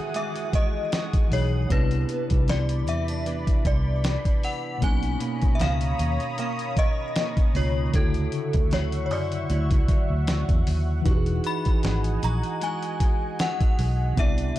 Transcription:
Already playing: tine electric piano D#3 E3 F#4 G#4 A4 F#5, steel-string acoustic guitar E3 G#3 F#4, analog synth pad G#4 F#5 D#6, synth bell E5, downlifter
0.14 steel-string acoustic guitar G#3 F#4, synth bell E5, closed hi-hat
0.36 closed hi-hat
0.53 steel-string acoustic guitar G#3, synth bell D#5, kick, closed hi-hat
0.92 steel-string acoustic guitar G#3 D#4 F#4, snare, closed hi-hat
1.13 kick, closed hi-hat
1.29 fingered electric bass B1, tine electric piano E3 D#4 F#4, synth bell C#5, open hi-hat
1.34 tine electric piano G#4
1.66 tine electric piano C3 B3
1.70 fingered electric bass C2, steel-string acoustic guitar C3 D4, tine electric piano D4, synth bell B4, analog synth pad D5 B5, kick, closed hi-hat
1.75 tine electric piano E4
1.91 closed hi-hat
2.09 steel-string acoustic guitar B3, closed hi-hat
2.30 fingered electric bass C2, kick, closed hi-hat
2.48 steel-string acoustic guitar E3, synth bell D5, snare, closed hi-hat
2.69 closed hi-hat
2.87 fingered electric bass E2, steel-string acoustic guitar C4, synth bell E5, closed hi-hat
3.08 steel-string acoustic guitar D4, closed hi-hat
3.26 steel-string acoustic guitar E3 B3 D4, closed hi-hat
3.47 kick, closed hi-hat
3.65 fingered electric bass C2, steel-string acoustic guitar E3, synth bell D5, kick, closed hi-hat
4.04 steel-string acoustic guitar E3 B3 D4, snare, closed hi-hat
4.25 kick, closed hi-hat
4.43 synth bell F#5, open hi-hat
4.78 tine electric piano B2 A#3, analog synth pad C#5 A#5 D#6
4.82 fingered electric bass B1, steel-string acoustic guitar B2 C#4, tine electric piano C#4, synth bell G#5, kick, closed hi-hat
4.86 tine electric piano D#4
5.03 closed hi-hat
5.20 steel-string acoustic guitar A#3, closed hi-hat
5.42 kick, closed hi-hat
5.55 synth bell E5
5.59 fingered electric bass C#2, steel-string acoustic guitar D#3, synth bell F5, snare, closed hi-hat
5.81 closed hi-hat
5.99 fingered electric bass D#2, steel-string acoustic guitar C#4, closed hi-hat
6.20 closed hi-hat
6.38 steel-string acoustic guitar D#3 A#3 C#4, synth bell F5, closed hi-hat
6.59 closed hi-hat
6.77 steel-string acoustic guitar D#3, synth bell D#5, kick, closed hi-hat
7.16 steel-string acoustic guitar D#3 A#3 C#4, snare, closed hi-hat
7.37 kick, closed hi-hat
7.53 fingered electric bass C#2, tine electric piano B2 A#3 C#4, synth bell C#5, open hi-hat
7.57 tine electric piano F4
7.89 tine electric piano C#3 D3
7.94 fingered electric bass D2, steel-string acoustic guitar D3 E4, tine electric piano E4, synth bell A4, analog synth pad E5 F#5 C#6, kick, closed hi-hat
7.98 tine electric piano F#4
8.14 closed hi-hat
8.32 closed hi-hat
8.53 fingered electric bass D2, kick, closed hi-hat
8.71 steel-string acoustic guitar F#3, synth bell C#5, snare, closed hi-hat
8.92 closed hi-hat
9.06 synth bell C#5
9.11 fingered electric bass F#2, steel-string acoustic guitar E4, synth bell D5, open hi-hat
9.32 closed hi-hat
9.50 fingered electric bass D2, steel-string acoustic guitar F#3 E4, closed hi-hat
9.71 fingered electric bass C#2, kick, closed hi-hat
9.88 steel-string acoustic guitar F#3, kick, closed hi-hat
10.10 fingered electric bass D2
10.27 steel-string acoustic guitar F#3 E4, snare, closed hi-hat
10.49 fingered electric bass E2, kick, closed hi-hat
10.67 fingered electric bass D#2, open hi-hat
11.02 tine electric piano E3 D#4, steel-string acoustic guitar E3, closed hi-hat
11.06 fingered electric bass E1, steel-string acoustic guitar F#4, tine electric piano F#4, analog synth pad D#5 G#5, kick
11.10 tine electric piano G4
11.16 tine electric piano G#4
11.26 closed hi-hat
11.44 steel-string acoustic guitar D#4, synth bell B5, closed hi-hat
11.65 kick, closed hi-hat
11.83 fingered electric bass G#1, steel-string acoustic guitar G#3, snare, closed hi-hat
12.04 closed hi-hat
12.22 fingered electric bass A#1, steel-string acoustic guitar F#4, synth bell A#5, closed hi-hat
12.43 closed hi-hat
12.61 steel-string acoustic guitar G#3 D#4 F#4, synth bell G#5, closed hi-hat
12.83 closed hi-hat
13.00 steel-string acoustic guitar G#3, kick, closed hi-hat
13.39 steel-string acoustic guitar G#3 D#4 F#4, synth bell F#5, snare, closed hi-hat
13.61 kick, closed hi-hat
13.79 fingered electric bass B1, open hi-hat
14.13 tine electric piano C3 B3, steel-string acoustic guitar C3, analog synth pad D5 B5 C6, closed hi-hat
14.17 fingered electric bass C2, steel-string acoustic guitar D4, tine electric piano E4, synth bell E5, kick
14.22 tine electric piano D5
14.38 closed hi-hat

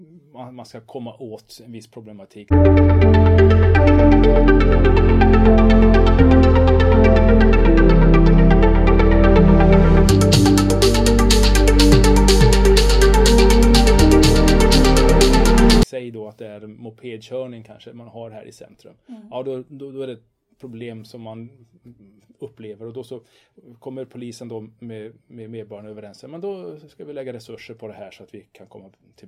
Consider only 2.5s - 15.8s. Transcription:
Already playing: analog synth bass F1, ambient pad A3 C4 F4 C5, analog polysynth D4
2.53 synth arpeggio sound A4
2.65 synth arpeggio sound G4
2.77 synth arpeggio sound A4
2.90 synth arpeggio sound A4
3.01 analog polysynth A3, synth arpeggio sound G4
3.14 synth arpeggio sound A4
3.26 synth arpeggio sound A4
3.38 synth arpeggio sound G4
3.50 synth arpeggio sound A4
3.63 synth arpeggio sound A4
3.75 analog polysynth D4, synth arpeggio sound G4
3.87 synth arpeggio sound A4
3.99 synth arpeggio sound A4
4.12 synth arpeggio sound G4
4.24 ambient pad F4, synth arpeggio sound A4
4.36 synth arpeggio sound A4
4.48 synth arpeggio sound G4
4.60 synth arpeggio sound A4
4.72 synth arpeggio sound A4
4.85 synth arpeggio sound G4
4.97 synth arpeggio sound A4
5.09 synth arpeggio sound A4
5.21 synth arpeggio sound G4
5.33 synth arpeggio sound A4
5.45 analog polysynth A3, synth arpeggio sound A4
5.58 synth arpeggio sound G4
5.70 synth arpeggio sound A4
5.82 synth arpeggio sound A4
5.94 synth arpeggio sound G4
6.07 synth arpeggio sound A4
6.19 analog synth bass E1, ambient pad G3 E4, analog polysynth C4, synth arpeggio sound A#4
6.31 synth arpeggio sound G4
6.43 synth arpeggio sound A4
6.55 synth arpeggio sound A#4
6.67 synth arpeggio sound G4
6.80 synth arpeggio sound A4
6.92 analog polysynth A3, synth arpeggio sound A#4
7.04 synth arpeggio sound G4
7.16 synth arpeggio sound A4
7.29 synth arpeggio sound A#4
7.41 synth arpeggio sound G4
7.53 synth arpeggio sound A4
7.65 analog polysynth E3, synth arpeggio sound A#4
7.77 synth arpeggio sound G4
7.89 synth arpeggio sound A4
8.02 synth arpeggio sound A#4
8.13 synth arpeggio sound G4, ambient pad D5
8.26 synth arpeggio sound A4
8.38 synth arpeggio sound A#4
8.51 synth arpeggio sound G4
8.63 synth arpeggio sound A4
8.75 synth arpeggio sound A#4
8.87 synth arpeggio sound G4
8.99 synth arpeggio sound A4
9.11 synth arpeggio sound A#4, swell
9.24 synth arpeggio sound G4
9.36 analog polysynth E3, synth arpeggio sound A4
9.48 synth arpeggio sound A#4
9.60 synth arpeggio sound G4
9.72 synth arpeggio sound A4
9.85 synth arpeggio sound A#4
9.97 synth arpeggio sound G4
10.09 analog synth bass G1, ambient pad G3 A#3 D4 A#4, analog polysynth D4, synth arpeggio sound G4, closed hi-hat, riser, shekere
10.21 synth arpeggio sound A4, closed hi-hat
10.33 synth arpeggio sound A#4, mid tom, open hi-hat, shekere
10.45 synth arpeggio sound G4, closed hi-hat, shekere
10.57 synth arpeggio sound A4, closed hi-hat, shekere
10.70 synth arpeggio sound A#4, closed hi-hat
10.82 analog polysynth A#3, synth arpeggio sound G4, open hi-hat, shekere
10.94 synth arpeggio sound A4, closed hi-hat, shekere
11.06 synth arpeggio sound A#4, closed hi-hat, shekere
11.19 synth arpeggio sound G4, closed hi-hat
11.30 synth arpeggio sound A4, open hi-hat, shekere
11.43 synth arpeggio sound A#4, closed hi-hat, shekere
11.55 analog polysynth D4, synth arpeggio sound G4, closed hi-hat, shekere
11.68 synth arpeggio sound A4, closed hi-hat
11.79 synth arpeggio sound A#4, open hi-hat, shekere
11.92 synth arpeggio sound G4, closed hi-hat, mid tom, shekere
12.04 ambient pad C4, synth arpeggio sound A4, closed hi-hat, shekere
12.16 synth arpeggio sound A#4, closed hi-hat
12.28 synth arpeggio sound G4, open hi-hat, shekere
12.41 synth arpeggio sound A4, closed hi-hat, mid tom, shekere
12.53 synth arpeggio sound A#4, closed hi-hat, shekere
12.65 synth arpeggio sound G4, closed hi-hat
12.77 synth arpeggio sound A4, open hi-hat, shekere
12.89 synth arpeggio sound A#4, closed hi-hat, shekere
13.02 synth arpeggio sound G4, closed hi-hat, shekere
13.14 synth arpeggio sound A4, closed hi-hat
13.26 analog polysynth A#3, synth arpeggio sound A#4, open hi-hat, shekere
13.38 synth arpeggio sound G4, closed hi-hat, shekere
13.50 synth arpeggio sound A4, closed hi-hat, shekere
13.63 synth arpeggio sound A#4, closed hi-hat
13.75 synth arpeggio sound G4, open hi-hat, shekere
13.87 synth arpeggio sound A4, closed hi-hat, shekere
13.99 analog synth bass D#1, ambient pad D#4, analog polysynth D#4, synth arpeggio sound A#4, closed hi-hat, shekere
14.11 synth arpeggio sound G4, closed hi-hat
14.23 synth arpeggio sound A4, mid tom, open hi-hat, shekere
14.35 synth arpeggio sound A#4, closed hi-hat, shekere
14.48 synth arpeggio sound G4, closed hi-hat, shekere
14.60 synth arpeggio sound A4, closed hi-hat
14.72 analog polysynth C4, synth arpeggio sound A#4, open hi-hat, shekere
14.84 synth arpeggio sound G4, closed hi-hat, shekere
14.97 synth arpeggio sound A4, closed hi-hat, shekere
15.09 synth arpeggio sound A#4, closed hi-hat
15.21 synth arpeggio sound G4, open hi-hat, shekere
15.33 synth arpeggio sound A4, closed hi-hat, shekere
15.45 analog polysynth A#3, synth arpeggio sound A#4, closed hi-hat, shekere
15.58 synth arpeggio sound G4, closed hi-hat
15.70 synth arpeggio sound A4, open hi-hat, shekere

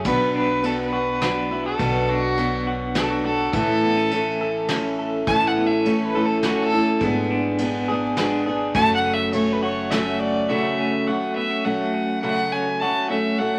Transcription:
Already playing: clean electric guitar F#3 C#4 G#4
0.05 upright bass B1, steel-string acoustic guitar B2 F#3 B3 D4 F#4, fiddle B4, kick, ride
0.35 clean electric guitar D4, fiddle B4
0.63 steel-string acoustic guitar F#3 B3 D4 F#4, fiddle A4, ride
0.80 fiddle B4
0.93 clean electric guitar F#4
1.21 steel-string acoustic guitar F#3 B3 D4 F#4, snare, ride
1.51 steel-string acoustic guitar B3 D4 F#4, clean electric guitar E4
1.65 clean electric guitar F#4, fiddle A4
1.79 upright bass B1, steel-string acoustic guitar B2 F#3 B3 D4 F#4, kick, ride
2.09 clean electric guitar D4, fiddle F#4
2.37 steel-string acoustic guitar F#3 B3 D4 F#4, ride
2.67 clean electric guitar F#4
2.94 steel-string acoustic guitar F#3 B3 D4 F#4, fiddle A4, snare, ride
3.11 fiddle F#4
3.24 steel-string acoustic guitar B3 D4 F#4, fiddle A4
3.53 upright bass A1, steel-string acoustic guitar A2 E3 A3 C#4 E4 A4, fiddle A4, kick, ride
3.83 clean electric guitar B3
3.97 clean electric guitar C#4
4.11 steel-string acoustic guitar A3 C#4 E4 A4, ride
4.41 clean electric guitar A4
4.68 steel-string acoustic guitar A3 C#4 E4 A4, snare, ride
4.99 clean electric guitar A4
5.27 upright bass A1, steel-string acoustic guitar A2 E3 A3 C#4 E4 A4, fiddle A5, kick, ride
5.47 fiddle F#5
5.57 clean electric guitar B3
5.67 fiddle E5
5.71 clean electric guitar C#4
5.85 steel-string acoustic guitar A3 C#4 E4 A4, fiddle C#5, ride
6.07 fiddle B4
6.14 steel-string acoustic guitar A3 C#4 E4 A4
6.25 fiddle A4
6.43 steel-string acoustic guitar A3 C#4 E4 A4, fiddle F#4, snare, ride
6.63 fiddle A4
6.73 steel-string acoustic guitar A3 C#4 E4 A4
7.00 upright bass G#1, steel-string acoustic guitar G#3 B3 D4 G#4, kick, ride
7.31 clean electric guitar D4
7.58 steel-string acoustic guitar G#3 B3 D4 G#4, ride
7.89 steel-string acoustic guitar B3 D4 G#4
8.17 steel-string acoustic guitar G#3 B3 D4 G#4, snare, ride
8.47 steel-string acoustic guitar B3 D4 G#4
8.74 upright bass F#1, steel-string acoustic guitar F#2 C#3 F#3 A3 C#4 F#4, fiddle A5, kick, ride
8.95 fiddle F#5
9.04 clean electric guitar C#4
9.14 fiddle E5
9.33 steel-string acoustic guitar F#3 A3 C#4 F#4, fiddle C#5, ride
9.53 fiddle B4
9.63 clean electric guitar F#4, fiddle C#5
9.91 steel-string acoustic guitar F#3 A3 C#4 F#4, fiddle E5, snare, ride
10.19 clean electric guitar F#4, fiddle D5
10.49 steel-string acoustic guitar F#2 C#3 F#3 A3 C#4 F#4, fiddle E5
10.79 clean electric guitar C#4
11.07 steel-string acoustic guitar F#3 A3 C#4 F#4, fiddle F#5
11.36 clean electric guitar B3, fiddle E5
11.51 clean electric guitar C#4
11.65 steel-string acoustic guitar F#3 A3 C#4 F#4, fiddle F#5
11.94 clean electric guitar C#4
12.22 steel-string acoustic guitar F#2 C#3 F#3 A3 C#4 F#4, fiddle F#5
12.52 clean electric guitar C#4, fiddle G#5
12.80 steel-string acoustic guitar F#3 A3 C#4 F#4, fiddle A5
13.09 steel-string acoustic guitar F#3 A3 C#4 F#4, fiddle E5
13.39 steel-string acoustic guitar F#3 A3 C#4 F#4, fiddle F#5

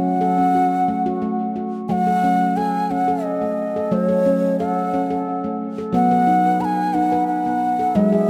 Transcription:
Already playing: handpan F#3 C#4, bansuri F#5
0.21 handpan A4
0.38 handpan C#4
0.55 handpan F#4
0.88 handpan A3
1.06 handpan F#4
1.22 handpan A3
1.56 handpan F#4
1.88 handpan F#3 A3, bansuri F#5 G#5
2.07 handpan A4
2.24 handpan C#4
2.57 handpan A4, bansuri G#5
2.91 handpan C#4, bansuri F#5
3.08 handpan A4
3.23 bansuri D#5
3.41 handpan A3
3.76 handpan A4
3.91 handpan F#3 A3, bansuri C#5
4.09 handpan A4
4.26 handpan C#4
4.59 handpan A4, bansuri F#5
4.94 handpan C#4
5.10 handpan A4
5.44 handpan A3
5.78 handpan A4
5.93 handpan F#3 B3, bansuri F#5
6.11 handpan B4
6.27 handpan D#4
6.60 handpan B4, bansuri B5
6.65 bansuri G#5
6.94 handpan D#4, bansuri F#5
7.12 handpan B4
7.27 bansuri F#5
7.46 handpan B3
7.79 handpan A4
7.95 handpan F#3 G#3, bansuri E5
8.12 handpan G#4

